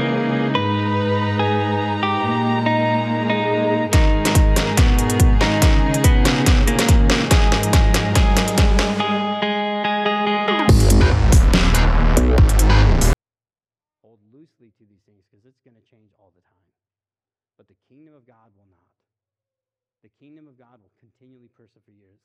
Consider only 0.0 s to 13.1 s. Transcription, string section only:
0, 0, Header, 1, 2, 480
1, 0, Start_track
1, 0, Key_signature, 5, "minor"
1, 0, Tempo, 422535
1, 624, Time_signature, 4, 2, 24, 8
1, 14917, End_track
2, 0, Start_track
2, 0, Title_t, "String section"
2, 0, Program_c, 0, 48
2, 0, Note_on_c, 0, 49, 72
2, 0, Note_on_c, 0, 52, 67
2, 0, Note_on_c, 0, 56, 64
2, 0, Note_on_c, 0, 63, 65
2, 0, Note_on_c, 0, 68, 80
2, 585, Note_off_c, 0, 68, 0
2, 604, Note_off_c, 0, 49, 0
2, 604, Note_off_c, 0, 52, 0
2, 624, Note_on_c, 0, 44, 72
2, 624, Note_on_c, 0, 71, 80
2, 625, Note_on_c, 0, 82, 66
2, 2498, Note_off_c, 0, 56, 0
2, 2525, Note_off_c, 0, 44, 0
2, 2525, Note_off_c, 0, 71, 0
2, 2544, Note_on_c, 0, 46, 75
2, 2544, Note_on_c, 0, 56, 65
2, 2544, Note_on_c, 0, 58, 67
2, 4418, Note_off_c, 0, 63, 0
2, 4426, Note_off_c, 0, 82, 0
2, 4444, Note_off_c, 0, 56, 0
2, 4444, Note_off_c, 0, 58, 0
2, 4445, Note_off_c, 0, 46, 0
2, 4463, Note_on_c, 0, 68, 80
2, 4463, Note_on_c, 0, 70, 69
2, 4464, Note_on_c, 0, 44, 72
2, 4464, Note_on_c, 0, 56, 68
2, 4464, Note_on_c, 0, 63, 69
2, 6364, Note_off_c, 0, 44, 0
2, 6364, Note_off_c, 0, 70, 0
2, 6384, Note_on_c, 0, 49, 75
2, 6384, Note_on_c, 0, 61, 67
2, 8284, Note_off_c, 0, 49, 0
2, 8285, Note_off_c, 0, 61, 0
2, 8303, Note_on_c, 0, 44, 79
2, 8303, Note_on_c, 0, 70, 71
2, 10178, Note_off_c, 0, 56, 0
2, 10178, Note_off_c, 0, 63, 0
2, 10178, Note_off_c, 0, 68, 0
2, 10204, Note_off_c, 0, 44, 0
2, 10204, Note_off_c, 0, 70, 0
2, 12144, Note_on_c, 0, 63, 73
2, 12145, Note_on_c, 0, 59, 79
2, 12145, Note_on_c, 0, 68, 88
2, 14917, Note_off_c, 0, 59, 0
2, 14917, Note_off_c, 0, 63, 0
2, 14917, Note_off_c, 0, 68, 0
2, 14917, End_track
0, 0, End_of_file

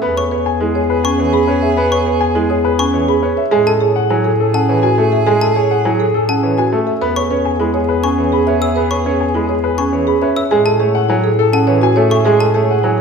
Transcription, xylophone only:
0, 0, Header, 1, 2, 480
1, 0, Start_track
1, 0, Key_signature, 4, "major"
1, 0, Tempo, 582524
1, 23, Time_signature, 3, 2, 24, 8
1, 10715, End_track
2, 0, Start_track
2, 0, Title_t, "Xylophone"
2, 0, Program_c, 0, 13
2, 144, Note_on_c, 0, 85, 65
2, 299, Note_off_c, 0, 85, 0
2, 863, Note_on_c, 0, 85, 67
2, 1019, Note_off_c, 0, 85, 0
2, 1581, Note_on_c, 0, 85, 62
2, 1738, Note_off_c, 0, 85, 0
2, 2301, Note_on_c, 0, 85, 71
2, 2458, Note_off_c, 0, 85, 0
2, 3023, Note_on_c, 0, 81, 71
2, 3179, Note_off_c, 0, 81, 0
2, 3744, Note_on_c, 0, 81, 62
2, 3899, Note_off_c, 0, 81, 0
2, 4461, Note_on_c, 0, 81, 66
2, 4618, Note_off_c, 0, 81, 0
2, 5182, Note_on_c, 0, 81, 61
2, 5339, Note_off_c, 0, 81, 0
2, 5903, Note_on_c, 0, 85, 66
2, 6059, Note_off_c, 0, 85, 0
2, 6621, Note_on_c, 0, 85, 66
2, 6778, Note_off_c, 0, 85, 0
2, 7101, Note_on_c, 0, 88, 61
2, 7258, Note_off_c, 0, 88, 0
2, 7340, Note_on_c, 0, 85, 61
2, 7498, Note_off_c, 0, 85, 0
2, 8059, Note_on_c, 0, 85, 63
2, 8217, Note_off_c, 0, 85, 0
2, 8541, Note_on_c, 0, 88, 57
2, 8698, Note_off_c, 0, 88, 0
2, 8781, Note_on_c, 0, 81, 66
2, 8938, Note_off_c, 0, 81, 0
2, 9504, Note_on_c, 0, 81, 73
2, 9659, Note_off_c, 0, 81, 0
2, 9981, Note_on_c, 0, 85, 64
2, 10138, Note_off_c, 0, 85, 0
2, 10221, Note_on_c, 0, 81, 63
2, 10378, Note_off_c, 0, 81, 0
2, 10715, End_track
0, 0, End_of_file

